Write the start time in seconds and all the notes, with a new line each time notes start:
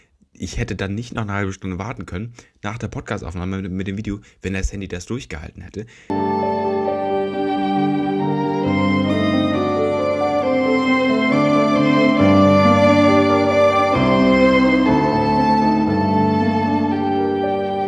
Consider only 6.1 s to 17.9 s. Already playing: G2 D3 G3 A3 D4 A4 A5
6.19 G4
6.43 D5
6.64 G4
6.84 G3 G4 D5 G5
7.10 G4
7.33 D4
7.56 G3
7.76 D3
7.98 G3
8.18 D3 A#3 A#4 A#5
8.43 G3
8.63 G2 C4 C5 C6
8.88 D3
9.06 D#4 D#5 D#6
9.12 A3
9.33 C4
9.52 D4 F#4 D5 D6
9.76 A4
9.99 C5
10.21 F#5
10.41 C4 C5 C6
10.65 A4
10.88 C4
11.09 A3
11.30 D3 D4 D5 D6
11.55 A3
11.74 D3 C4 C5 C6
11.96 A3
12.17 G2 D4 D5 D6
12.43 D3
12.65 A#3
12.86 D4
13.08 G4
13.29 A#4
13.48 D4 D5 D6
13.72 G5
13.92 C2 C4 C5 C6
14.19 C3
14.41 C4
14.64 D#4
14.85 D2 A3 A4 A5
15.13 A2
15.36 C4
15.62 D#4
15.85 G2 A3 A4 A5
16.14 D3
16.41 A#3
16.66 D4
16.90 G3 G4 G5
17.18 A#4
17.43 D5
17.70 G5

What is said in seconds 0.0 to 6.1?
ich hätte dann nicht noch eine halbe Stunde warten können nach der Podcastaufnahme mit, mit dem Video, wenn das Handy das durchgehalten hätte.